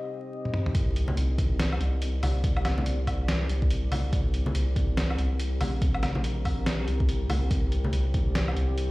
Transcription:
0.00 0.71 C4 medium
0.00 0.71 G4 medium
0.00 0.74 D#5 medium
0.45 high tom medium
0.54 mid tom medium
0.66 mid tom medium
0.75 1.16 C2 loud
0.75 8.91 C4 medium
0.75 8.91 G4 medium
0.75 4.12 D5 medium
0.75 kick loud
0.75 closed hi-hat medium
0.96 closed hi-hat medium
1.08 high conga medium
1.17 1.79 C2 medium
1.17 closed hi-hat medium
1.38 kick loud
1.38 closed hi-hat medium
1.59 snare loud
1.59 closed hi-hat medium
1.72 low woodblock medium
1.80 2.21 C2 loud
1.80 closed hi-hat medium
2.02 closed hi-hat medium
2.23 3.48 C2 loud
2.23 open hi-hat loud
2.23 high conga medium
2.23 low woodblock medium
2.44 kick loud
2.44 closed hi-hat medium
2.57 low woodblock medium
2.65 snare medium
2.65 closed hi-hat medium
2.65 low woodblock medium
2.78 high conga loud
2.86 closed hi-hat medium
3.07 kick medium
3.07 closed hi-hat medium
3.07 low woodblock medium
3.28 snare loud
3.28 closed hi-hat medium
3.49 4.11 C2 loud
3.49 closed hi-hat medium
3.62 kick loud
3.70 closed hi-hat medium
3.92 open hi-hat loud
3.92 high conga loud
3.92 low woodblock medium
4.13 4.54 C2 loud
4.13 7.50 A#4 medium
4.13 kick loud
4.13 closed hi-hat medium
4.34 closed hi-hat medium
4.46 high conga loud
4.55 5.17 C2 loud
4.55 closed hi-hat medium
4.76 kick loud
4.76 closed hi-hat medium
4.97 snare loud
4.97 closed hi-hat medium
5.10 low woodblock soft
5.18 5.59 C2 loud
5.18 closed hi-hat medium
5.39 closed hi-hat medium
5.61 6.86 A#1 loud
5.61 open hi-hat medium
5.61 high conga loud
5.61 low woodblock medium
5.82 kick loud
5.82 closed hi-hat medium
5.95 low woodblock medium
6.03 snare medium
6.03 closed hi-hat medium
6.03 high conga medium
6.03 low woodblock medium
6.15 high conga medium
6.24 closed hi-hat medium
6.45 kick medium
6.45 open hi-hat medium
6.45 low woodblock soft
6.66 snare loud
6.66 closed hi-hat medium
6.87 7.28 C2 loud
6.87 closed hi-hat medium
7.00 kick loud
7.09 closed hi-hat medium
7.30 7.49 C2 medium
7.30 open hi-hat medium
7.30 high conga medium
7.30 low woodblock medium
7.51 7.92 C2 loud
7.51 8.91 D5 medium
7.51 kick loud
7.51 closed hi-hat medium
7.72 closed hi-hat medium
7.84 high conga medium
7.93 8.55 C2 loud
7.93 closed hi-hat medium
8.14 kick loud
8.14 closed hi-hat soft
8.35 snare loud
8.35 closed hi-hat medium
8.48 low woodblock medium
8.56 8.91 C2 loud
8.56 closed hi-hat medium
8.78 closed hi-hat medium

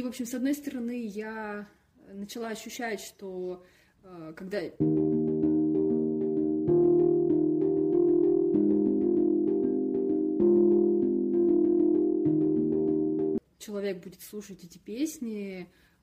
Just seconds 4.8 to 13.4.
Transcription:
4.80 6.63 D#3 medium
4.80 4.97 D#4 medium
4.97 5.12 G4 medium
5.12 5.28 A#3 medium
5.28 5.43 G4 medium
5.43 5.74 D#4 medium
5.75 5.90 G4 medium
5.90 6.21 A#3 medium
6.21 6.36 G4 medium
6.37 6.68 D#4 medium
6.68 8.50 D#3 medium
6.68 6.83 F4 medium
6.83 6.99 D#4 medium
6.99 7.30 G4 medium
7.30 7.61 D#4 medium
7.61 7.76 G4 medium
7.77 7.92 D#4 medium
7.92 8.07 F4 medium
8.08 8.23 D#4 medium
8.23 8.54 G4 medium
8.54 10.36 G#3 medium
8.54 8.70 D#4 medium
8.70 8.85 G4 medium
8.86 9.01 C4 medium
9.01 9.16 F4 medium
9.17 9.47 D#4 medium
9.48 9.63 G4 medium
9.63 9.94 C4 medium
9.94 10.10 G4 medium
10.09 10.40 D#4 medium
10.40 12.23 G#3 medium
10.40 10.56 F4 medium
10.56 10.71 D#4 medium
10.72 11.02 G4 medium
11.02 11.33 C4 medium
11.34 11.49 F4 medium
11.49 11.64 D#4 medium
11.64 11.80 F4 medium
11.80 11.95 D#4 medium
11.95 12.26 G4 medium
12.25 13.38 D#3 medium
12.25 12.41 D#4 medium
12.41 12.57 G4 medium
12.56 12.72 A#3 medium
12.72 12.88 G4 medium
12.88 13.19 D#4 medium
13.19 13.35 G4 medium
13.35 13.38 A#3 medium

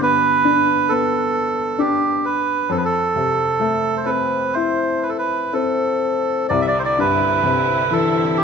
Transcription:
0.00 2.65 G2 medium
0.00 1.31 D3 soft
0.00 0.89 B3 soft
0.00 0.93 B4 medium
0.45 1.77 D4 soft
0.89 2.66 B3 soft
0.89 1.82 A4 medium
1.79 2.66 D4 soft
1.79 2.26 G4 medium
2.25 2.71 B4 medium
2.69 6.46 F2 medium
2.69 2.77 A4 medium
2.77 2.84 B4 medium
2.85 4.10 A4 medium
3.16 4.99 C3 soft
3.60 5.48 A3 soft
3.97 4.05 C5 soft
4.05 5.52 C4 soft
4.05 4.55 B4 medium
4.53 6.47 E4 soft
4.53 5.04 C5 medium
5.03 5.10 B4 medium
5.09 5.17 A4 soft
5.18 5.54 B4 medium
5.53 6.48 C4 soft
5.53 6.47 A4 medium
6.49 8.43 C2 medium
6.49 8.43 D3 medium
6.49 8.43 C4 soft
6.49 8.43 E4 medium
6.49 6.62 D5 medium
6.62 6.66 E5 soft
6.67 6.79 D5 medium
6.79 6.83 C5 medium
6.85 7.00 D5 medium
6.98 8.43 G2 soft
6.98 7.94 B4 medium
7.43 8.43 C3 soft
7.91 8.43 E3 soft
7.91 8.38 A4 medium
8.37 8.43 G4 medium

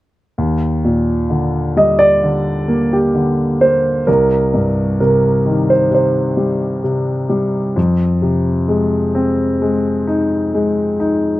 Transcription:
0.38 4.04 D#2 soft
0.84 2.65 A#2 soft
1.30 2.22 D3 soft
1.77 3.57 G3 soft
1.77 2.01 D#5 medium
1.99 2.95 D5 medium
2.23 3.13 D3 soft
2.68 3.60 A#3 soft
2.93 3.64 G4 soft
3.15 4.05 D3 soft
3.61 4.06 A#3 soft
3.61 4.04 C5 medium
4.07 7.73 C2 soft
4.07 4.99 A#4 medium
4.54 6.35 G2 soft
5.00 5.89 C3 soft
5.00 5.72 A#4 medium
5.46 7.27 D#3 soft
5.70 5.91 C5 medium
5.91 6.82 C3 soft
5.91 6.82 C5 medium
6.37 7.28 G3 soft
6.84 7.74 C3 soft
7.29 7.75 G3 soft
7.76 11.39 F2 soft
8.22 10.03 C3 soft
8.68 9.60 G#3 soft
9.15 10.96 C4 soft
9.62 10.53 G#3 soft
10.07 10.98 D#4 soft
10.54 11.39 G#3 soft
11.00 11.39 D#4 soft

